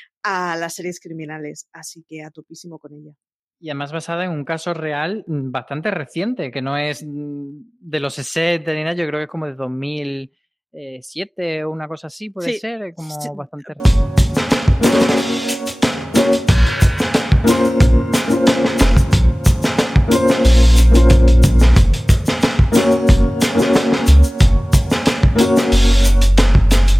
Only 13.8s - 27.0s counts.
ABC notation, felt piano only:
X:1
M:4/4
L:1/16
Q:1/4=91
K:Bbm
V:1 name="Felt piano"
[B,DGd]6 [B,DGd]4- [B,DGd] z3 [B,DGd] z | z6 [B,DFc]4- [B,DFc] [B,DFc]4- [B,DFc]- | [B,DFc]6 [B,DFc]4- [B,DFc] [B,DFc]4- [B,DFc] | z6 [B,DGd]4- [B,DGd] [B,DGd]4- [B,DGd]- |
[B,DGd]6 [B,DGd]4- [B,DGd] z4 z |]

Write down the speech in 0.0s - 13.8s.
a las series criminales, así que a topísimo con ella. Y además basada en un caso real mm, bastante reciente, que no es mm, de los 60 ni nada, yo creo que es como de 2007 o una cosa así, puede ser, como bastante reciente.